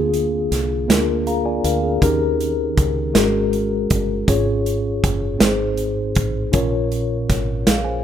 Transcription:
0.00 0.47 D2 medium
0.00 0.85 D3 medium
0.00 0.59 A#3 medium
0.00 0.59 D4 medium
0.00 0.60 F4 medium
0.00 0.63 G#4 medium
0.14 closed hi-hat soft
0.51 0.86 C2 medium
0.51 snare soft
0.51 closed hi-hat medium
0.88 1.60 D2 medium
0.88 1.72 A#3 medium
0.88 1.27 D4 medium
0.88 1.27 F4 medium
0.88 1.27 A#4 medium
0.88 snare loud
0.88 closed hi-hat medium
1.27 1.45 G#4 soft
1.27 1.45 F5 medium
1.27 1.44 A#5 medium
1.27 closed hi-hat soft
1.45 1.64 F4 medium
1.45 1.63 D5 medium
1.45 1.63 G#5 medium
1.64 1.99 D2 medium
1.64 1.83 D4 medium
1.64 1.83 A#4 medium
1.64 1.99 F5 medium
1.64 closed hi-hat medium
1.83 2.19 C4 soft
1.83 2.19 G#4 medium
2.01 2.73 D#2 medium
2.01 3.11 D#3 medium
2.01 2.85 C#4 medium
2.01 2.85 D#4 medium
2.01 2.86 G4 medium
2.01 2.86 A#4 medium
2.01 kick medium
2.01 closed hi-hat medium
2.41 closed hi-hat soft
2.77 3.12 C#2 medium
2.77 kick medium
2.77 closed hi-hat medium
3.13 3.86 G#1 medium
3.13 4.23 G#3 medium
3.13 3.21 C4 medium
3.13 3.98 F#4 medium
3.13 3.98 G#4 medium
3.13 3.98 A#4 medium
3.13 snare loud
3.13 closed hi-hat loud
3.20 4.01 C#4 medium
3.53 closed hi-hat soft
3.90 4.25 G1 medium
3.90 kick medium
3.90 closed hi-hat medium
4.28 4.99 G#1 medium
4.28 5.37 G#2 medium
4.28 5.11 C#4 medium
4.28 5.11 F4 medium
4.28 5.11 G#4 medium
4.28 5.12 C#5 medium
4.28 kick medium
4.28 closed hi-hat medium
4.66 closed hi-hat soft
5.04 5.38 F#1 medium
5.04 kick medium
5.04 closed hi-hat medium
5.39 6.12 G#1 medium
5.39 6.49 G#2 medium
5.39 6.23 C4 medium
5.39 6.23 D#4 medium
5.39 6.24 G#4 medium
5.39 6.24 C5 medium
5.39 snare loud
5.39 closed hi-hat medium
5.77 closed hi-hat soft
6.15 6.51 A1 medium
6.15 kick medium
6.15 closed hi-hat medium
6.52 7.25 A#1 medium
6.52 7.62 A#2 medium
6.52 7.36 C#4 medium
6.52 7.36 F4 medium
6.52 7.37 A#4 medium
6.52 7.37 C#5 medium
6.52 kick medium
6.52 closed hi-hat medium
6.92 closed hi-hat soft
7.30 7.64 G#1 medium
7.30 kick medium
7.30 snare soft
7.30 closed hi-hat medium
7.67 8.04 A#1 medium
7.67 7.85 G#4 soft
7.67 7.84 F5 medium
7.67 snare loud
7.67 closed hi-hat loud
7.84 8.03 C5 soft
7.84 8.03 G#5 medium

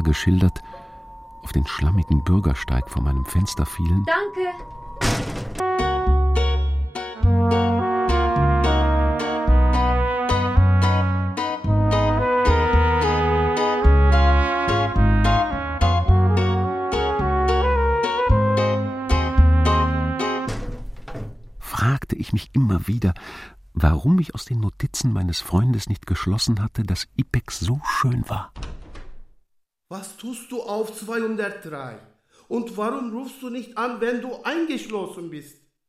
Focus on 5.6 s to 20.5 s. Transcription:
5.60 6.63 F#4 medium
5.78 5.98 C#2 medium
5.78 5.95 F#4 medium
5.78 5.96 A#4 medium
5.78 5.96 C#5 medium
5.78 5.96 F#5 medium
6.07 6.82 C#2 medium
6.35 6.53 F#4 medium
6.35 6.53 A#4 medium
6.35 6.53 C#5 medium
6.35 6.54 F#5 medium
6.95 7.12 F#4 medium
6.95 7.12 A#4 medium
6.95 7.12 C#5 medium
6.95 7.12 F#5 medium
7.16 7.25 A3 soft
7.23 7.78 F#2 medium
7.23 9.50 A#3 medium
7.23 7.81 A#3 medium
7.51 7.68 F#4 medium
7.51 7.68 A#4 medium
7.51 7.68 C#5 medium
7.51 7.68 F#5 medium
7.80 8.11 F#4 medium
8.08 8.26 C#2 medium
8.08 8.68 F4 medium
8.08 8.25 F#4 medium
8.08 8.25 A#4 medium
8.08 8.25 C#5 medium
8.08 8.25 F#5 medium
8.36 9.08 C#2 loud
8.64 9.20 D#4 medium
8.64 8.80 F#4 medium
8.64 8.80 A#4 medium
8.64 8.80 C#5 medium
8.64 8.81 F#5 medium
9.19 9.77 D#4 medium
9.19 9.36 F#4 medium
9.19 9.36 A#4 medium
9.19 9.36 C#5 medium
9.19 9.36 F#5 medium
9.47 10.01 B1 medium
9.47 10.58 B3 loud
9.73 10.84 B3 medium
9.73 9.90 D#4 medium
9.73 9.90 B4 medium
9.73 9.91 D#5 medium
9.73 9.91 F#5 medium
10.29 10.47 F#2 medium
10.29 10.45 D#4 medium
10.29 10.45 B4 loud
10.29 10.46 D#5 medium
10.29 10.46 F#5 loud
10.56 11.27 F#2 medium
10.56 11.39 C#4 medium
10.82 10.99 D#4 medium
10.82 10.99 B4 medium
10.82 10.99 D#5 loud
10.82 11.00 F#5 loud
11.37 11.53 D#4 medium
11.37 11.54 B4 medium
11.37 11.54 D#5 medium
11.37 11.54 F#5 medium
11.64 12.18 G#1 medium
11.64 13.84 B3 loud
11.64 12.21 D#4 medium
11.91 12.08 D#4 medium
11.91 12.08 G#4 medium
11.91 12.08 B4 medium
11.91 12.08 D#5 medium
12.19 12.51 B4 loud
12.45 12.64 D#2 medium
12.45 12.62 D#4 medium
12.45 12.62 G#4 medium
12.45 12.62 B4 medium
12.45 12.63 D#5 loud
12.50 13.06 A#4 medium
12.73 13.45 D#2 loud
13.01 13.18 D#4 medium
13.01 13.18 G#4 medium
13.01 13.58 G#4 medium
13.01 13.18 B4 medium
13.01 13.18 D#5 medium
13.56 13.73 D#4 medium
13.56 13.73 G#4 medium
13.56 14.09 G#4 medium
13.56 13.73 B4 loud
13.56 13.73 D#5 medium
13.82 14.39 C#2 loud
13.82 14.94 C#4 loud
14.12 15.19 F4 medium
14.12 14.28 F4 medium
14.12 14.28 G#4 medium
14.12 14.29 C#5 medium
14.12 14.29 F5 medium
14.68 14.85 G#1 medium
14.68 14.84 F4 medium
14.68 14.84 G#4 medium
14.68 14.84 C#5 medium
14.68 14.85 F5 medium
14.95 15.32 G#1 loud
14.95 15.53 D#4 medium
15.24 15.41 F4 medium
15.24 15.41 G#4 medium
15.24 15.41 C#5 medium
15.24 15.41 F5 medium
15.51 15.78 D#2 medium
15.51 15.80 C#4 medium
15.81 16.05 F2 medium
15.81 15.93 B3 medium
15.81 15.97 F4 medium
15.81 15.97 G#4 medium
15.81 15.97 C#5 medium
15.81 15.98 F5 medium
16.07 16.63 F#2 medium
16.07 16.66 A#3 medium
16.07 16.28 F#4 medium
16.29 16.39 G#4 medium
16.37 16.53 F#4 medium
16.37 16.94 F#4 medium
16.37 16.53 A#4 medium
16.37 16.53 C#5 medium
16.37 16.53 F#5 medium
16.65 18.04 C#4 medium
16.92 17.10 C#2 medium
16.92 17.08 F#4 medium
16.92 17.23 G#4 medium
16.92 17.09 A#4 medium
16.92 17.09 C#5 medium
16.92 17.09 F#5 medium
17.19 17.91 C#2 medium
17.19 17.64 F#4 medium
17.48 17.64 F#4 medium
17.48 17.64 A#4 medium
17.48 17.64 C#5 medium
17.48 17.64 F#5 medium
17.62 17.78 B4 medium
17.76 18.20 A#4 loud
18.03 18.19 F#4 medium
18.03 18.19 A#4 medium
18.03 18.19 C#5 medium
18.03 18.19 F#5 medium
18.18 18.30 B4 medium
18.29 18.83 G#2 medium
18.29 20.43 C4 medium
18.29 18.80 C5 medium
18.57 18.73 F#4 medium
18.57 18.73 G#4 medium
18.57 18.73 C5 medium
18.57 18.74 D#5 medium
19.09 19.28 D#2 medium
19.09 19.26 F#4 medium
19.09 19.27 G#4 medium
19.09 19.27 C5 medium
19.09 19.27 D#5 loud
19.38 20.09 D#2 loud
19.65 19.82 F#4 medium
19.65 19.82 G#4 medium
19.65 19.82 C5 loud
19.65 19.82 D#5 medium
20.19 20.36 F#4 medium
20.19 20.37 G#4 medium
20.19 20.37 C5 medium
20.19 20.36 D#5 medium

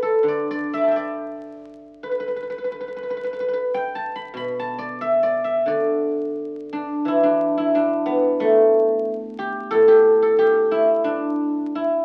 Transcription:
0.00 0.41 G4 medium
0.00 2.22 A4 medium
0.00 1.86 B4 medium
0.00 0.28 D5 medium
0.23 2.34 D3 soft
0.28 0.50 D5 medium
0.51 0.96 D5 medium
0.73 0.91 E5 medium
0.73 1.99 D6 soft
0.81 2.28 A5 soft
0.81 2.16 B5 soft
0.88 2.63 E5 medium
0.88 2.43 G5 soft
0.96 2.81 D5 medium
2.03 2.11 B4 medium
2.11 2.19 B4 soft
2.20 2.27 B4 medium
2.28 2.36 B4 soft
2.36 2.42 B4 soft
2.43 2.49 B4 soft
2.50 2.58 B4 soft
2.58 2.64 B4 soft
2.64 2.71 B4 soft
2.72 2.80 B4 soft
2.81 2.87 B4 soft
2.88 2.96 B4 soft
2.96 3.03 B4 soft
3.03 3.10 B4 soft
3.10 3.16 B4 soft
3.17 3.24 B4 soft
3.24 3.32 B4 medium
3.33 3.40 B4 soft
3.40 3.48 B4 medium
3.48 3.53 B4 soft
3.53 5.58 B4 medium
3.74 5.30 G5 medium
3.95 4.59 A5 medium
4.16 4.36 B5 medium
4.34 5.67 B2 medium
4.34 5.72 B5 medium
4.59 6.04 A5 medium
4.78 5.22 D5 medium
5.01 5.44 E5 medium
5.23 5.67 D5 medium
5.44 7.16 E5 medium
5.66 7.74 D3 soft
5.66 7.52 D5 medium
6.73 7.23 D4 medium
7.05 9.07 E3 medium
7.05 7.57 E4 medium
7.23 7.74 D4 medium
7.58 10.18 E4 medium
7.75 10.55 D4 medium
8.06 11.16 B3 medium
8.40 11.73 A3 medium
9.39 9.87 G4 medium
9.71 11.77 A2 medium
9.71 10.22 A4 loud
9.88 10.38 G4 medium
10.22 12.04 A4 medium
10.39 12.04 G4 loud
10.71 11.75 E4 medium
11.04 12.04 D4 medium
11.75 12.04 E4 medium

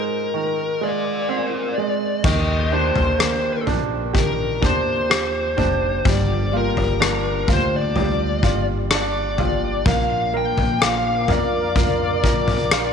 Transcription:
0.00 2.20 G#2 medium
0.00 0.81 G#3 soft
0.00 1.25 D#4 soft
0.00 1.74 A#4 medium
0.34 2.20 D#3 soft
0.81 1.76 G#3 soft
0.81 2.24 D5 medium
1.29 2.21 C4 soft
1.78 2.23 G#3 soft
2.23 2.92 D#2 medium
2.23 2.71 D#3 medium
2.23 6.01 D#3 medium
2.23 2.71 A#3 medium
2.23 2.70 G4 medium
2.23 2.73 D#5 medium
2.23 kick loud
2.23 floor tom medium
2.23 crash medium
2.71 3.17 D#3 soft
2.71 3.18 A#3 soft
2.71 3.19 D4 medium
2.71 3.65 D4 soft
2.71 3.19 G4 medium
2.71 3.63 C5 medium
2.96 3.63 D#2 medium
2.96 floor tom medium
3.18 3.67 D#3 medium
3.18 5.05 A#3 soft
3.18 3.67 A#3 medium
3.18 3.66 D4 medium
3.18 3.64 G4 medium
3.18 cross-stick medium
3.66 4.58 A#1 medium
3.66 4.13 A#3 soft
3.66 4.60 D4 soft
3.66 4.14 D4 soft
3.66 4.14 G4 soft
3.66 floor tom medium
4.13 4.62 D#3 medium
4.13 4.62 A#3 medium
4.13 4.61 D4 medium
4.13 5.08 G4 soft
4.13 4.60 G4 medium
4.13 kick medium
4.13 floor tom medium
4.18 4.65 A#4 medium
4.61 5.54 D#2 medium
4.61 5.59 A#3 soft
4.61 5.56 D4 soft
4.61 5.57 D4 soft
4.61 5.56 G4 soft
4.61 kick medium
4.65 6.11 C5 medium
5.10 6.02 G4 soft
5.10 cross-stick loud
5.56 6.02 F1 medium
5.56 6.04 A#3 soft
5.56 6.03 D4 soft
5.56 6.04 D4 soft
5.56 6.04 G4 soft
5.56 floor tom medium
6.04 6.73 G1 medium
6.04 6.52 G2 medium
6.04 6.52 D3 medium
6.04 6.51 F3 medium
6.04 7.94 G3 medium
6.04 6.51 A#3 medium
6.04 6.51 D4 medium
6.04 6.50 G4 medium
6.04 kick medium
6.04 floor tom medium
6.09 6.56 D5 medium
6.51 6.97 G2 medium
6.51 6.98 D3 soft
6.51 6.98 F3 medium
6.51 6.99 A#3 medium
6.51 6.99 D4 medium
6.51 7.47 F4 soft
6.51 7.00 G4 medium
6.57 7.52 A#4 medium
6.77 7.44 G1 medium
6.77 floor tom medium
6.99 7.47 G2 medium
6.99 7.47 D3 medium
6.99 7.47 F3 medium
6.99 7.47 A#3 medium
6.99 8.87 D4 soft
6.99 7.46 D4 medium
6.99 7.45 G4 medium
6.99 cross-stick medium
7.46 8.39 D2 medium
7.46 7.92 F3 soft
7.46 7.94 A#3 soft
7.46 7.95 D4 soft
7.46 8.43 F4 soft
7.46 7.95 G4 soft
7.46 kick medium
7.46 floor tom medium
7.53 7.75 C5 medium
7.76 8.65 D5 medium
7.94 8.42 F3 medium
7.94 9.82 G3 soft
7.94 8.42 A#3 medium
7.94 8.42 D4 medium
7.94 8.40 G4 medium
7.94 floor tom medium
8.42 9.82 G1 medium
8.42 9.39 F3 soft
8.42 9.38 A#3 soft
8.42 9.38 D4 soft
8.42 9.37 F4 soft
8.42 9.36 G4 soft
8.42 kick medium
8.91 9.83 D4 soft
8.91 cross-stick loud
8.95 9.89 D5 medium
9.37 9.84 F3 soft
9.37 9.84 A#3 soft
9.37 9.85 D4 soft
9.37 9.85 F4 soft
9.37 9.85 G4 soft
9.37 floor tom medium
9.84 10.53 A#1 medium
9.84 10.33 A#2 medium
9.84 10.32 F3 medium
9.84 10.32 A#3 medium
9.84 11.76 A#3 medium
9.84 10.32 D4 medium
9.84 10.31 F4 medium
9.84 12.93 A#4 medium
9.84 11.74 F5 medium
9.84 12.93 D6 medium
9.84 kick loud
9.84 floor tom loud
9.89 10.32 F5 medium
10.32 10.79 A#2 soft
10.32 10.79 F3 medium
10.32 10.80 A#3 medium
10.32 10.80 D4 medium
10.32 10.81 F4 medium
10.32 11.28 A#4 soft
10.37 10.84 G5 medium
10.57 11.25 A#1 medium
10.57 floor tom medium
10.80 11.28 A#2 medium
10.80 11.28 F3 medium
10.80 11.29 A#3 medium
10.80 11.27 D4 medium
10.80 12.68 F4 soft
10.80 11.26 F4 medium
10.80 cross-stick loud
10.84 11.31 F5 medium
11.27 12.20 F2 medium
11.27 11.75 D4 soft
11.27 11.75 F4 soft
11.27 12.22 A#4 soft
11.27 floor tom medium
11.32 12.25 D5 medium
11.75 12.23 F3 medium
11.75 12.24 A#3 medium
11.75 12.93 A#3 soft
11.75 12.23 D4 medium
11.75 12.21 F4 medium
11.75 12.93 G5 medium
11.75 kick medium
11.75 floor tom medium
12.22 12.93 A#1 medium
12.22 12.93 A#3 soft
12.22 12.93 D4 soft
12.22 12.93 F4 soft
12.22 12.93 A#4 soft
12.22 12.93 D5 medium
12.22 kick medium
12.48 floor tom medium
12.71 12.93 F4 medium
12.71 cross-stick loud

